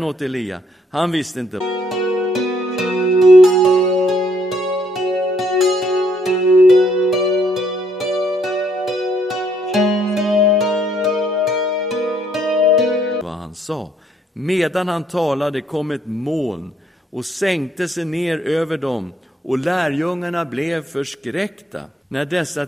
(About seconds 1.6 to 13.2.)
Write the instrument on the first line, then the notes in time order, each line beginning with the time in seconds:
twelve-string acoustic guitar
Already playing: G#3 B3 F#4 A#4
1.91 F#4
2.35 B3
2.78 F#3
3.21 F#4
3.44 G#4
3.65 C#5
4.08 G#4
4.52 C#5
4.95 F#4
5.39 F#4
5.61 G#4
5.82 F#4
6.26 F#3
6.69 B4
7.13 D5
7.56 B4
8.00 D5
8.44 F#4
8.87 B4
9.30 F#4
9.74 G#3
10.17 D#4
10.61 A#4
11.04 D#4
11.47 A#4
11.91 B3
12.34 D#4
12.78 B3